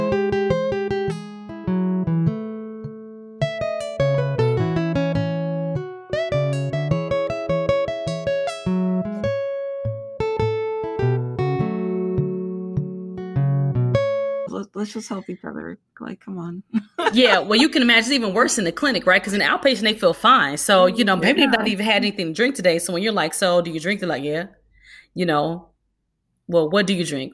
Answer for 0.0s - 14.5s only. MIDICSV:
0, 0, Header, 1, 2, 480
1, 0, Start_track
1, 0, Key_signature, 3, "major"
1, 0, Tempo, 584226
1, 1848, Time_signature, 4, 2, 24, 8
1, 11887, End_track
2, 0, Start_track
2, 0, Title_t, "Steel-string acoustic guitar"
2, 0, Program_c, 0, 25
2, 0, Note_on_c, 0, 52, 74
2, 0, Note_on_c, 0, 56, 51
2, 0, Note_on_c, 0, 64, 48
2, 0, Note_on_c, 0, 72, 101
2, 96, Note_off_c, 0, 64, 0
2, 97, Note_off_c, 0, 72, 0
2, 99, Note_on_c, 0, 67, 104
2, 257, Note_off_c, 0, 67, 0
2, 266, Note_on_c, 0, 67, 96
2, 386, Note_off_c, 0, 52, 0
2, 412, Note_on_c, 0, 52, 74
2, 414, Note_on_c, 0, 72, 107
2, 420, Note_off_c, 0, 67, 0
2, 573, Note_off_c, 0, 72, 0
2, 591, Note_on_c, 0, 67, 98
2, 735, Note_off_c, 0, 67, 0
2, 744, Note_on_c, 0, 67, 92
2, 860, Note_off_c, 0, 52, 0
2, 885, Note_on_c, 0, 52, 78
2, 898, Note_off_c, 0, 67, 0
2, 903, Note_on_c, 0, 68, 99
2, 1226, Note_on_c, 0, 64, 50
2, 1335, Note_off_c, 0, 52, 0
2, 1373, Note_off_c, 0, 56, 0
2, 1376, Note_on_c, 0, 54, 62
2, 1694, Note_off_c, 0, 54, 0
2, 1701, Note_on_c, 0, 52, 55
2, 1836, Note_off_c, 0, 64, 0
2, 1853, Note_off_c, 0, 52, 0
2, 1860, Note_on_c, 0, 50, 80
2, 1867, Note_on_c, 0, 57, 50
2, 2301, Note_off_c, 0, 50, 0
2, 2331, Note_off_c, 0, 68, 0
2, 2335, Note_on_c, 0, 50, 72
2, 2777, Note_off_c, 0, 50, 0
2, 2807, Note_on_c, 0, 76, 109
2, 2810, Note_on_c, 0, 50, 78
2, 2965, Note_off_c, 0, 76, 0
2, 2968, Note_on_c, 0, 75, 83
2, 3126, Note_off_c, 0, 75, 0
2, 3126, Note_on_c, 0, 74, 86
2, 3254, Note_off_c, 0, 50, 0
2, 3281, Note_off_c, 0, 74, 0
2, 3284, Note_on_c, 0, 73, 103
2, 3288, Note_on_c, 0, 49, 59
2, 3436, Note_on_c, 0, 71, 86
2, 3443, Note_off_c, 0, 73, 0
2, 3598, Note_off_c, 0, 49, 0
2, 3599, Note_off_c, 0, 71, 0
2, 3601, Note_on_c, 0, 47, 66
2, 3606, Note_on_c, 0, 69, 99
2, 3757, Note_on_c, 0, 66, 84
2, 3760, Note_off_c, 0, 47, 0
2, 3764, Note_off_c, 0, 69, 0
2, 3765, Note_on_c, 0, 45, 75
2, 3771, Note_off_c, 0, 57, 0
2, 3772, Note_on_c, 0, 52, 51
2, 3776, Note_on_c, 0, 61, 49
2, 3782, Note_on_c, 0, 64, 54
2, 3904, Note_off_c, 0, 64, 0
2, 3914, Note_on_c, 0, 64, 92
2, 3919, Note_off_c, 0, 66, 0
2, 4061, Note_off_c, 0, 61, 0
2, 4068, Note_off_c, 0, 64, 0
2, 4071, Note_on_c, 0, 61, 105
2, 4211, Note_off_c, 0, 45, 0
2, 4223, Note_off_c, 0, 61, 0
2, 4233, Note_on_c, 0, 61, 108
2, 4244, Note_on_c, 0, 45, 74
2, 4690, Note_off_c, 0, 45, 0
2, 4716, Note_off_c, 0, 61, 0
2, 4725, Note_off_c, 0, 52, 0
2, 4727, Note_on_c, 0, 50, 74
2, 4735, Note_on_c, 0, 66, 55
2, 5038, Note_on_c, 0, 76, 105
2, 5171, Note_off_c, 0, 50, 0
2, 5189, Note_off_c, 0, 76, 0
2, 5192, Note_on_c, 0, 74, 92
2, 5207, Note_on_c, 0, 49, 60
2, 5363, Note_off_c, 0, 74, 0
2, 5363, Note_on_c, 0, 73, 87
2, 5521, Note_off_c, 0, 73, 0
2, 5523, Note_off_c, 0, 49, 0
2, 5526, Note_on_c, 0, 50, 60
2, 5531, Note_on_c, 0, 76, 101
2, 5667, Note_off_c, 0, 66, 0
2, 5676, Note_off_c, 0, 76, 0
2, 5678, Note_on_c, 0, 52, 76
2, 5679, Note_on_c, 0, 73, 102
2, 5681, Note_off_c, 0, 50, 0
2, 5683, Note_on_c, 0, 64, 51
2, 5690, Note_on_c, 0, 68, 55
2, 5832, Note_off_c, 0, 73, 0
2, 5842, Note_on_c, 0, 73, 93
2, 5993, Note_off_c, 0, 73, 0
2, 5997, Note_on_c, 0, 76, 104
2, 6127, Note_off_c, 0, 52, 0
2, 6155, Note_off_c, 0, 76, 0
2, 6155, Note_on_c, 0, 52, 72
2, 6158, Note_on_c, 0, 73, 84
2, 6308, Note_off_c, 0, 73, 0
2, 6318, Note_on_c, 0, 73, 110
2, 6470, Note_off_c, 0, 73, 0
2, 6473, Note_on_c, 0, 76, 88
2, 6606, Note_off_c, 0, 52, 0
2, 6628, Note_on_c, 0, 52, 84
2, 6634, Note_off_c, 0, 76, 0
2, 6634, Note_on_c, 0, 73, 96
2, 6783, Note_off_c, 0, 73, 0
2, 6793, Note_on_c, 0, 73, 102
2, 6961, Note_off_c, 0, 73, 0
2, 6961, Note_on_c, 0, 76, 92
2, 7083, Note_off_c, 0, 52, 0
2, 7119, Note_on_c, 0, 54, 65
2, 7432, Note_off_c, 0, 54, 0
2, 7435, Note_on_c, 0, 56, 64
2, 7583, Note_off_c, 0, 64, 0
2, 7586, Note_off_c, 0, 68, 0
2, 7586, Note_off_c, 0, 76, 0
2, 7589, Note_on_c, 0, 73, 102
2, 7596, Note_off_c, 0, 56, 0
2, 7601, Note_on_c, 0, 45, 67
2, 8050, Note_off_c, 0, 45, 0
2, 8092, Note_on_c, 0, 45, 76
2, 8379, Note_off_c, 0, 73, 0
2, 8383, Note_on_c, 0, 69, 84
2, 8531, Note_off_c, 0, 69, 0
2, 8536, Note_off_c, 0, 45, 0
2, 8541, Note_on_c, 0, 69, 98
2, 8561, Note_on_c, 0, 45, 75
2, 8903, Note_on_c, 0, 64, 48
2, 9011, Note_off_c, 0, 45, 0
2, 9027, Note_off_c, 0, 64, 0
2, 9030, Note_on_c, 0, 67, 78
2, 9056, Note_on_c, 0, 47, 56
2, 9162, Note_off_c, 0, 67, 0
2, 9352, Note_off_c, 0, 69, 0
2, 9355, Note_on_c, 0, 66, 79
2, 9360, Note_off_c, 0, 47, 0
2, 9363, Note_on_c, 0, 49, 55
2, 9521, Note_off_c, 0, 49, 0
2, 9524, Note_on_c, 0, 50, 71
2, 9531, Note_on_c, 0, 54, 47
2, 9536, Note_on_c, 0, 57, 51
2, 9974, Note_off_c, 0, 50, 0
2, 10006, Note_on_c, 0, 50, 77
2, 10456, Note_off_c, 0, 50, 0
2, 10490, Note_on_c, 0, 50, 75
2, 10806, Note_off_c, 0, 66, 0
2, 10825, Note_on_c, 0, 66, 47
2, 10939, Note_off_c, 0, 50, 0
2, 10975, Note_on_c, 0, 49, 62
2, 11295, Note_off_c, 0, 49, 0
2, 11298, Note_on_c, 0, 47, 56
2, 11436, Note_off_c, 0, 54, 0
2, 11440, Note_off_c, 0, 66, 0
2, 11452, Note_on_c, 0, 45, 71
2, 11454, Note_off_c, 0, 47, 0
2, 11460, Note_on_c, 0, 73, 107
2, 11887, Note_off_c, 0, 45, 0
2, 11887, Note_off_c, 0, 57, 0
2, 11887, Note_off_c, 0, 73, 0
2, 11887, End_track
0, 0, End_of_file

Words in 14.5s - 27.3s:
Let's, let's just help each other. Like, come on. yeah, well, you can imagine it's even worse in the clinic, right? Because in the outpatient they feel fine. So you know, maybe yeah. they've not even had anything to drink today. So when you're like, so do you drink? They're like, yeah. You know, well, what do you drink?